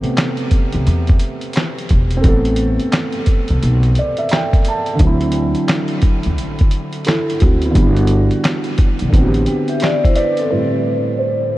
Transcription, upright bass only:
0.74 C2
0.87 E2
1.91 E1
2.25 A1
3.50 C2
3.63 B1
5.00 D2
6.26 E2
6.39 A1
7.43 D2
7.76 G1
9.02 B1
9.13 A1

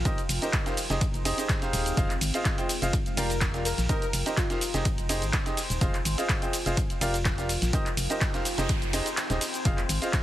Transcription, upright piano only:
0.05 D#4 G4 A#4 C5 D#5
0.42 D#4 G4 A#4 C5 D#5
0.66 D#4 G4 A#4 C5 F5
0.90 D#4 G4 G#4 C5 D#5
1.25 D#4 G4 G#4 C5 D#5
1.38 D#4 G4 G#4 C5 D#5
1.62 D#4 G4 G#4 C5 F5
1.97 F4 G#4 C5 D#5 F5
2.34 F4 G#4 C5 D#5 F5
2.58 F4 G#4 C5 D#5 G5
2.82 F4 G#4 C5 D#5 F5
3.17 F4 G4 A#4 D5 F5
3.54 F4 G4 A#4 D5 F5
3.89 D#4 G4 A#4 C5 D#5
4.26 D#4 G4 A#4 C5 D#5
4.50 D#4 G4 A#4 C5 F5
4.74 D#4 G4 G#4 C5 D#5
5.09 D#4 G4 G#4 C5 D#5
5.46 D#4 G4 G#4 C5 D#5
5.81 F4 G#4 C5 D#5 F5
6.18 F4 G#4 C5 D#5 F5
6.42 F4 G#4 C5 D#5 G5
6.66 F4 G#4 C5 D#5 F5
7.01 F4 G4 A#4 D5 F5
7.38 F4 G4 A#4 D5 F5
7.73 D#4 G4 A#4 C5 D#5
8.10 D#4 G4 A#4 C5 D#5
8.34 D#4 G4 A#4 C5 F5
8.58 D#4 G4 G#4 C5 D#5
8.93 D#4 G4 G#4 C5 D#5
9.30 D#4 G4 G#4 C5 D#5
9.65 F4 G#4 C5 D#5 F5
10.02 F4 G#4 C5 D#5 F5

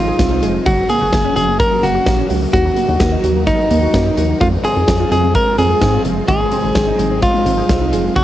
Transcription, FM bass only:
Already playing: G#1
0.19 C2
0.43 F1
0.66 F#1
1.01 F#1
1.13 F#1
1.36 F#1
1.83 F#1
2.07 A#1
2.30 C#2
2.54 D#2
2.89 D#2
3.00 D#2
3.24 D#2
3.71 D#2
3.94 F#2
4.18 D#2
4.41 F2
4.76 F2
4.88 F2
5.11 F2
5.58 F2
5.82 G#2
6.05 F#1
6.29 G#1
6.64 G#1
6.75 G#1
6.99 G#1
7.46 G#1
7.69 C2
7.93 F1
8.16 F#1

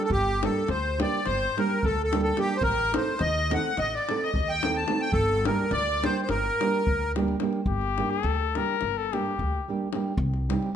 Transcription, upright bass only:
0.11 G1
0.69 D2
1.27 G1
1.84 D2
2.62 A1
3.21 D#2
3.78 A1
4.35 D#2
5.13 G1
5.71 D2
6.29 G1
6.87 D2
7.66 G1
8.24 D2
8.82 G1
9.39 D2
10.17 C2

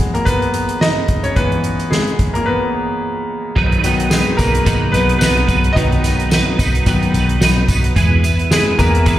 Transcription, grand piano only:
Already playing: E3 F#3 G#3 B3 F#4 G#4
0.14 A#3 A#4
0.25 B3 B4
0.81 D#4 D#5
1.23 C#4 C#5
1.36 E3 G#3 B3 B4
1.91 G#3 G#4
2.34 A#3 A#4
2.46 B3 B4
3.84 D#3 F#3 B3
4.10 G#3 G#4
4.37 A#3 A#4
4.92 B3 B4
5.18 B3 B4
5.73 D#3 F#3 B3 D#5
5.77 D#4
6.86 D#3 F#3 B3
8.51 G#3 G#4
8.78 E3 G#3 A#3 B3 A#4

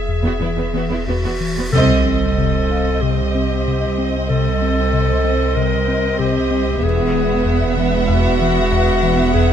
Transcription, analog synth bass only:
0.08 E2
0.42 E3
0.74 E3
1.08 E2
1.41 E3
1.73 C3
2.06 C4
2.38 C3
2.70 C4
3.02 C3
3.35 C4
3.67 C3
3.98 C4
4.30 C3
4.62 C4
4.93 C3
5.25 C4
5.56 C3
5.88 C4
6.19 C3
6.51 C4
6.82 E2
7.13 E3
7.45 E2
7.77 E3
8.09 E2
8.41 E3
8.72 E2
9.03 E3
9.35 E2

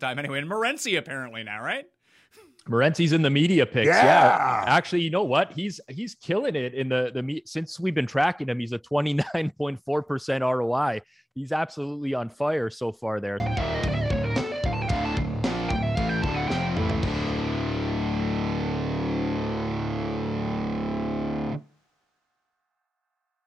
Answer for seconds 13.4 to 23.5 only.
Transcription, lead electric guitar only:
13.47 G5
13.60 E5
13.74 D#5
13.88 D5
13.94 E5
14.04 D5
14.11 C#5
14.23 A#4
14.38 A4
14.52 D5
14.65 F5
14.73 A5
14.82 G5
14.89 F5
15.05 A5
15.69 G5
15.83 E5
15.97 F5
16.09 G5
16.22 A5
16.34 F#5
16.48 G5

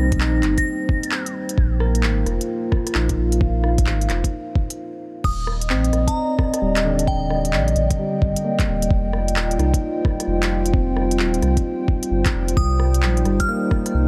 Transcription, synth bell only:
Already playing: A#6
0.58 A#6
5.25 D#6
6.07 A#5
7.08 G5
12.57 D#6
13.40 F6
13.49 F6

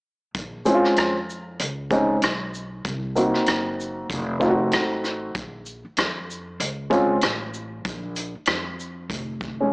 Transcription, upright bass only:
0.35 A#1
0.84 muted upright bass stroke
0.97 F2
1.60 C#2
2.22 B1
2.85 C2
3.34 muted upright bass stroke
3.48 F#1
4.10 F1
4.73 A1
5.35 A#1
5.85 muted upright bass stroke
5.98 F2
6.60 C#2
7.23 A1
7.85 A#1
8.35 muted upright bass stroke
8.48 F2
9.10 F1

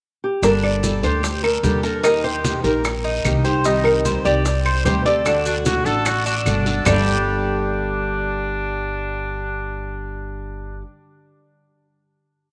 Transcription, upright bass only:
0.42 G1
1.03 D2
1.63 D#2
2.64 A#1
3.25 C2
4.25 C2
4.85 D2
5.85 A1
6.45 G1
6.85 G1

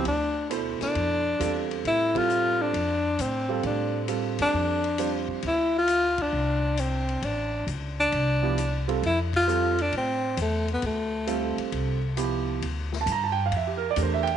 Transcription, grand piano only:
0.50 B2 E4 A4 C5
1.39 G3 C4 F4 A4
2.15 G3 C4 F4 A4
3.49 G3 C4 F4 A4
4.08 G3 C4 F4 A4
4.98 G3 C4 F4 C5
8.42 F3 B3 E4 G4
8.88 G3 C4 F4 A4
9.47 G3 C4 F4 A4
11.27 G3 C4 F4 A4
12.17 F3 B3 E4 G4
13.01 A5
13.12 A#5
13.24 A5
13.32 G5
13.46 F5
13.57 E5
13.67 G4
13.77 A#4
13.91 D5
13.96 A3 D4 G4 A#4
14.03 C5
14.14 E5
14.23 G5

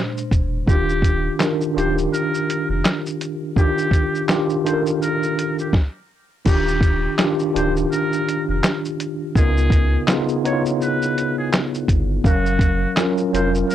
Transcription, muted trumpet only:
0.69 G4
1.78 C5
2.14 A#4
2.71 A#4
3.58 G4
4.67 C5
5.03 A#4
5.60 G4
6.48 G4
7.57 C5
7.92 A#4
8.50 A#4
9.38 G#4
10.46 C#5
10.82 B4
11.38 G#4
12.27 F#4
13.35 C5
13.70 A#4

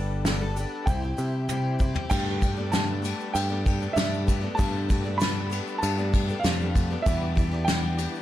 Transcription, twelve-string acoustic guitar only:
Already playing: G2 D3 G3 B3 D4 A4
0.26 G2 D3 G3 B3 D4 A4
0.40 G3 B3 D4 A4
0.56 G3 B3 D4 A4
0.87 C3 G3 C4 E4 G4
1.02 C4 E4 G4
1.17 G3 C4 E4 G4
1.49 C3 G3 C4 E4 G4
1.79 G3 C4 E4 G4
1.94 C4 E4 G4
2.09 G2 D3 A3 B3 D4 G4
2.41 A3 B3 D4 G4
2.57 A3 B3 D4 G4
2.72 G2 D3 A3 B3 D4 G4
3.02 A3 B3 D4 G4
3.49 A3 B3 D4 G4
3.80 A3 B3 D4 G4
3.96 G2 D3 A3 B3 D4 G4
4.27 A3 B3 D4 G4
4.41 A3 B3 D4 G4
4.57 G2 D3 A3 B3 D4 G4
4.89 A3 B3 D4 G4
5.04 A3 B3 D4 G4
5.19 G2 D3 A3 B3 D4 G4
5.50 A3 B3 D4 G4
5.97 A3 B3 D4 G4
6.27 A3 B3 D4 G4
6.43 G2 D3 A3 B3 D4 G4
6.75 A3 B3 D4 G4
6.90 A3 B3 D4 G4
7.06 E3 G3 B3 D4 G4
7.35 G3 B3 D4 G4
7.51 B3 D4 G4
7.67 E3 G3 B3 D4 G4
7.98 G3 B3 D4 G4

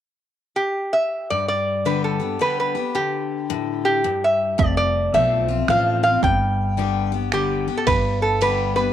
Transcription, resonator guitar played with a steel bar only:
0.56 G4
0.93 E5
1.30 D5
1.48 D5
1.86 B4
2.04 A4
2.41 B4
2.60 B4
2.95 G4
3.85 G4
4.24 E5
4.59 D5
4.77 D5
5.14 E5
5.70 F5
6.03 F5
6.24 G5
7.33 G4
7.77 A4
7.87 B4
8.22 A4
8.42 B4
8.76 B4

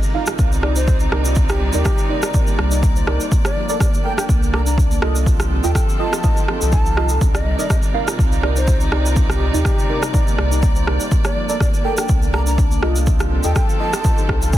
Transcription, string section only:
Already playing: C3 G3 D#4 D5
3.32 A#3
5.26 F3 C4 G4 A4
7.22 C3 G3 D#4 D5
11.12 A#3
13.07 F3 C4 G4 A4

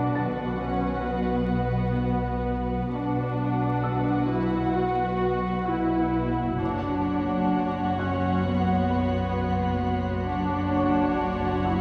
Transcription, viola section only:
Already playing: D4
0.60 C#4
1.06 B3
2.90 D4
4.28 E4
4.74 F#4
5.67 E4
6.60 D4
7.98 C#4
8.44 B3
10.30 D4
11.67 E4

